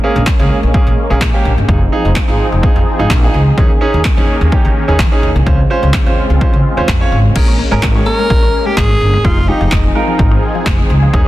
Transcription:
Already playing: supersaw synth G#3 A#3 C#4
0.04 grand piano A#3 C#4 G#4
0.16 upright bass A#1
0.26 kick, snare, clap
0.39 upright bass C#2, grand piano A#3 C#4 G#4
0.63 upright bass A#1
0.74 grand piano A#3 C#4 G#4, muted upright bass stroke, kick
0.87 upright bass A#2
1.10 upright bass A#1, grand piano A#3 C#4 G#4
1.21 upright bass A#2, kick, snare, clap
1.34 grand piano A#3 C#4 G4
1.45 upright bass A#1
1.58 upright bass G1
1.68 upright bass F1, supersaw synth F3 C4 D#4 G#4, grand piano D#4 F4 G#4, kick
1.92 grand piano D#4 F4 G#4
2.05 upright bass F1
2.15 kick, snare, clap
2.28 upright bass G#1, grand piano D#4 F4 G#4
2.52 upright bass F1
2.63 grand piano D#4 F4 G#4, kick
2.76 upright bass F2
2.99 upright bass G#1, grand piano D#4 F4 G#4
3.10 upright bass A#1, kick, snare, clap
3.23 grand piano D#4 F4 G#4
3.34 upright bass C#2
3.57 upright bass D#2, supersaw synth D#3 A#3 C#4, grand piano C#4 D#4 G#4, kick
3.81 grand piano C#4 D#4 G#4
3.94 upright bass D#2
4.04 kick, snare, clap
4.17 upright bass F2, grand piano C#4 D#4 G#4
4.41 upright bass D#2
4.52 grand piano C#4 D#4 G4, kick
4.65 upright bass D#3
4.88 upright bass D#2, grand piano C#4 D#4 G#4
4.99 upright bass D#3, kick, snare, clap
5.12 grand piano C#4 D#4 G#4
5.23 upright bass D#2
5.36 upright bass C2
5.46 upright bass C#2, supersaw synth C#3 G#3 C4 F4, grand piano C#4 F4 C5, kick
5.70 grand piano C#4 F4 C5
5.83 upright bass C#2
5.93 kick, snare, clap
6.06 upright bass D#2, grand piano C#4 F4 C5
6.30 upright bass C#2
6.41 grand piano C#4 F4 C5, kick
6.53 upright bass C#3
6.77 upright bass D#2, grand piano C#4 F4 C5
6.88 upright bass F2, kick, snare, clap
7.01 grand piano C#4 F4 C#5
7.12 upright bass G#1
7.35 upright bass A#1, supersaw synth G#3 A#3 C#4, grand piano C#4 G#4 A#4, synth arpeggio sound G#4, kick, crash
7.48 synth arpeggio sound C#4
7.59 synth arpeggio sound A#3
7.71 upright bass G#1, synth arpeggio sound G#3, grand piano C#4 G#4 A#4
7.82 upright bass G#1, synth arpeggio sound G#4, kick, snare, clap
7.95 grand piano C#4 G#4 C#5, synth arpeggio sound C#4
8.06 synth arpeggio sound A#3, alto saxophone A#4
8.19 synth arpeggio sound G#3
8.30 upright bass A#1, synth arpeggio sound G#4, kick
8.43 synth arpeggio sound C#4
8.66 synth arpeggio sound G#3, alto saxophone G4
8.77 upright bass G#1, alto saxophone G#4, kick, snare, clap
8.90 synth arpeggio sound C#4
9.01 upright bass G1
9.14 synth arpeggio sound G#3
9.24 upright bass F1, supersaw synth F3 C4 D#4 G#4, grand piano D#4 F4 G#4, synth arpeggio sound F4, alto saxophone F4, kick
9.37 synth arpeggio sound D#4
9.48 synth arpeggio sound G#3, grand piano D#4 F4 G4, alto saxophone D#4
9.61 upright bass F1, synth arpeggio sound F3
9.71 upright bass F1, synth arpeggio sound F4, kick, snare, clap
9.84 synth arpeggio sound D#4
9.95 synth arpeggio sound G#3, grand piano D#4 F4 A#4
10.08 synth arpeggio sound F3
10.19 upright bass G#1, synth arpeggio sound F4, kick
10.31 synth arpeggio sound D#4
10.55 synth arpeggio sound F3
10.66 upright bass F1, kick, snare, clap
10.79 synth arpeggio sound D#4
10.90 upright bass C#2
11.03 synth arpeggio sound F3
11.13 upright bass D#2, supersaw synth D#3 A#3 C#4, grand piano C#4 D#4 G#4, synth arpeggio sound D#4, kick

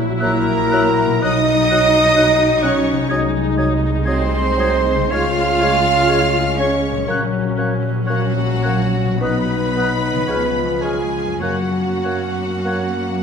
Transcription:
Already playing: double bass section A#1, harp A#2 F#3 E4 F#4, french horn section F#3 E4, viola section F#3 E4
0.20 french horn section F#3 E4, bassoon F#3, cello section A#3, clarinet A#4, trumpet section A#4, violin section A#4 A#5, oboe E5, flute F#6
0.71 bassoon F#3, oboe E5, flute F#6
1.06 harp B2
1.10 harp F#3
1.14 harp D#4
1.19 french horn section F#3, harp F#4, clarinet D#5, trumpet section D#5, flute F#6
1.23 double bass section B1, viola section F#3 D#4, bassoon F#3, french horn section D#4, cello section D#4, oboe D#5, violin section D#5 D#6
1.70 bassoon F#3, oboe D#5, flute F#6
2.16 bassoon F#3, oboe D#5, flute F#6
2.62 bassoon F#3, cello section C#4, clarinet C#5, trumpet section C#5, violin section C#5 C#6, oboe D#5, flute F#6
2.91 harp C3
2.96 harp F#3
3.00 harp D#4
3.05 french horn section G#3 D#4, harp G#4
3.09 double bass section C2, bassoon F#3, viola section G#3, oboe D#5, flute G#6
3.57 bassoon F#3, oboe D#5, flute G#6
4.05 bassoon F#3, french horn section G#3 D#4, cello section C4, trumpet section C5, clarinet C5, violin section C5 C6, oboe D#5, flute G#6
4.58 bassoon F#3, oboe D#5, flute G#6
4.94 harp C#3
4.98 harp G#3
5.03 harp C#4
5.07 french horn section G#3, harp C#5, oboe C#5, violin section F6, flute G#6
5.12 double bass section C#2, bassoon G#3, viola section C#4, french horn section C#4, cello section F4, clarinet F5, trumpet section F5, violin section F5
5.60 bassoon G#3, oboe C#5, flute G#6
6.08 bassoon G#3, oboe C#5, flute G#6
6.58 bassoon G#3, cello section C#4, trumpet section C#5, clarinet C#5, violin section C#5 C#6, oboe C#5, flute G#6
6.90 harp A#2
6.95 harp F#3
7.00 harp C#4
7.04 double bass section A#1, viola section F#3, french horn section C#4, harp C#5, oboe C#5
7.08 french horn section F#3, bassoon A#3, flute F#6
7.57 bassoon A#3, oboe C#5, flute F#6
8.05 french horn section F#3 C#4, cello section F#3, trumpet section F#4, clarinet F#4, violin section F#4 F#5, oboe C#5, flute F#6
8.10 bassoon A#3
8.62 bassoon A#3, oboe C#5, flute F#6
9.04 harp B2
9.08 harp F#3
9.13 harp D#4
9.18 double bass section B1, french horn section F#3 D#4, bassoon B3, viola section D#4, harp B4, clarinet B4, trumpet section B4
9.22 cello section B3, violin section B4 B5, oboe D#5, flute F#6
9.77 bassoon B3, oboe D#5, flute F#6
10.11 harp C#3
10.15 harp F3
10.20 harp C#4
10.24 viola section F3 C#4, harp G#4, oboe C#5
10.28 double bass section C#2, bassoon G#3, french horn section G#3 F4, flute F6
10.81 cello section G#3, bassoon G#3, violin section G#4 G#5, trumpet section G#4, clarinet G#4, oboe C#5, flute F6
11.25 harp F#2
11.29 harp F#3
11.34 harp C#4 A#4
11.40 double bass section F#2, cello section F#3, viola section A#3, french horn section A#3 F#4, bassoon A#3, clarinet F#4, trumpet section F#4, violin section F#4 F#5, oboe C#5, flute F#6
12.04 bassoon A#3, oboe C#5, flute F#6
12.64 bassoon A#3, french horn section A#3, oboe C#5, flute F#6

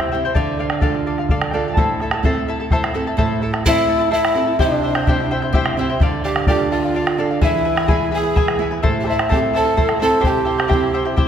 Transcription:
Already playing: nylon-string guitar C3, charango E4 G4 C5 E5 G5, harp C5 E5
0.00 bombo rim
0.12 nylon-string guitar C4 E4 G4, charango E4 C5 E5 G5
0.25 charango E4 C5 G5
0.35 nylon-string guitar D3, charango A4 D5 F5, bombo low
0.59 charango A4 D5 F5, harp F5
0.70 charango D5 F5, bombo rim
0.81 nylon-string guitar D4 F4 A4, charango A4 D5 F5, harp F5, bombo low
0.95 bombo rim
1.06 charango A4 D5 F5
1.18 charango D5 F5, bombo rim
1.29 charango A4 D5 F5, bombo low
1.42 bombo rim
1.51 nylon-string guitar D4 F4 A4, charango A4 D5 F5, harp G5
1.68 charango D5 F5
1.74 nylon-string guitar A2, charango C5, harp A5, bombo low
1.78 charango E4 A4 E5 A5
2.00 charango E4 A4 E5 A5, bombo rim
2.11 charango E4 A4 A5, bombo rim
2.23 nylon-string guitar C4 E4 A4, charango E4 A4 C5 E5 A5, bombo low
2.35 bombo rim
2.48 charango E4 A4 E5 A5
2.60 charango E4 A4 A5
2.71 charango E4 A4 C5 E5 A5, bombo rim, bombo low
2.84 bombo rim
2.94 nylon-string guitar C4 E4 A4, charango E4 A4 E5 A5
3.07 charango E4 A4 A5, bombo rim
3.17 nylon-string guitar A2, charango E4 A4 C5 E5 A5, bombo low
3.42 charango E4 A4 E5 A5
3.53 charango E4 A4 A5, bombo rim
3.65 nylon-string guitar C4 E4 A4, pan flute E4, charango E4 A4 C5 E5 A5, harp E5, bombo low
3.77 bombo rim
3.88 charango E4 A4 E5 A5
3.99 charango E4 A4 A5, bombo rim
4.11 charango E4 A4 C5 E5 A5, pan flute E4, harp E5
4.25 bombo rim
4.35 nylon-string guitar C4 E4 A4, charango E4 A4 E5 A5
4.47 charango E4 A4 A5
4.59 nylon-string guitar C3, pan flute D4, charango E4 G4 C5 E5 G5, harp D5, bombo low
4.83 charango E4 C5 E5 G5
4.95 charango E4 C5 G5, bombo rim
5.07 nylon-string guitar C4 E4 G4, charango E4 G4 C5 E5 G5, bombo low
5.20 bombo rim
5.31 charango E4 C5 E5 G5
5.42 charango E4 C5 G5, bombo rim
5.53 charango E4 G4 C5 E5 G5, nylon-string guitar C5, bombo low
5.66 bombo rim
5.77 nylon-string guitar C4 E4 G4 E5, charango E4 C5 E5 G5
5.90 charango E4 C5 G5
6.01 nylon-string guitar D3, charango A4 D5 F5, bombo low
6.24 pan flute G4, charango A4 D5 F5, harp G5
6.36 charango D5 F5, bombo rim
6.47 nylon-string guitar D4 F4 A4, pan flute G4, charango A4 D5 F5, harp G5, bombo low
6.59 bombo rim
6.71 pan flute F4, charango A4 D5 F5, harp F5
6.83 charango D5 F5, bombo rim
6.94 charango A4 D5 F5
7.07 bombo rim
7.18 nylon-string guitar D4 F4 A4, charango A4 D5 F5
7.30 charango D5 F5
7.41 nylon-string guitar E3, charango E4 G#4 B4 E5 G#5, pan flute E4, harp E5, bombo rim, bombo low
7.65 charango E4 B4 E5 G#5
7.76 charango E4 B4 G#5, bombo rim
7.88 nylon-string guitar B3 E4 G#4, charango E4 G#4 B4 E5 G#5, bombo low
8.11 charango E4 B4 E5 G#5, pan flute G#4, harp G#5
8.23 charango E4 B4 G#5
8.35 charango E4 G#4 B4 E5 G#5, bombo rim, bombo low
8.48 bombo rim
8.59 nylon-string guitar B3 E4 G#4, charango E4 B4 E5 G#5
8.71 charango E4 B4 G#5
8.83 nylon-string guitar A2, charango E4 A4 C5 E5 A5, bombo low
9.00 pan flute G4, harp G5
9.05 charango E4 C5 E5 A5
9.09 pan flute E4, harp E5
9.19 charango E4 C5 A5, bombo rim
9.29 nylon-string guitar C4 E4 A4, charango E4 A4 C5 E5 A5, pan flute G4, harp G5, bombo low
9.43 bombo rim
9.53 charango E4 C5 E5 A5, pan flute A4, harp A5
9.64 charango E4 C5 A5, bombo rim
9.76 charango E4 A4 C5 E5 A5, bombo low
9.89 bombo rim
9.99 nylon-string guitar C4 E4 A4, charango E4 C5 E5 A5, pan flute A4, harp A5
10.10 charango E4 C5 A5
10.20 charango E4 G4 C5 E5 G5, bombo low
10.25 nylon-string guitar C3, pan flute G4, harp G5
10.45 charango E4 C5 E5 G5
10.58 charango E4 C5 G5, bombo rim
10.68 charango E4 G4 C5 E5 G5, bombo low
10.72 nylon-string guitar C4 E4 G4
10.84 bombo rim
10.94 charango E4 C5 E5 G5
11.05 charango E4 C5 G5, bombo rim
11.16 charango E4 G4 C5 E5 G5, bombo low

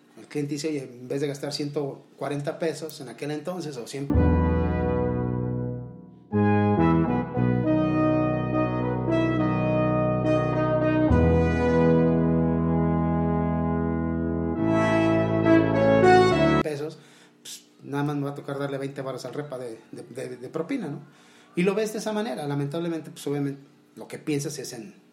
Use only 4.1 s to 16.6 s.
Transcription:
4.12 tuba B1, timpani E2, trombone section B2, french horn section B3, trumpet section B4
6.32 tuba G#2, trombone section G#3, french horn section G#4, trumpet section G#5
6.76 tuba E2, trombone section E3, french horn section E4, trumpet section E5
7.05 tuba B1, trombone section B2, french horn section B3, trumpet section B4
7.34 tuba B1, trombone section B2, french horn section B3, trumpet section B4
7.64 tuba B1, trombone section D#3 F#3, french horn section D#4, trumpet section D#5
8.51 trombone section D#3 F#3, french horn section D#4, trumpet section D#5
8.79 french horn section B3, trumpet section B4
9.07 french horn section E4, trumpet section E5
9.35 trombone section D#3 F#3, french horn section D#4, trumpet section D#5
10.22 trombone section D#3 F#3, french horn section D#4, trumpet section D#5
10.52 french horn section D#4, trumpet section D#5
10.80 french horn section D#4, trumpet section D#5
11.08 timpani E2, tuba E2, trombone section E3 G#3, french horn section B3, trumpet section B4
14.55 tuba A1, trombone section C#3 A3, french horn section E4, trumpet section E5
15.43 trombone section C#3 A3, french horn section E4, trumpet section E5
15.73 french horn section C#4, trumpet section C#5
16.02 french horn section F#4, trumpet section F#5
16.31 tuba D2, trombone section D3 F#3, french horn section E4, trumpet section E5

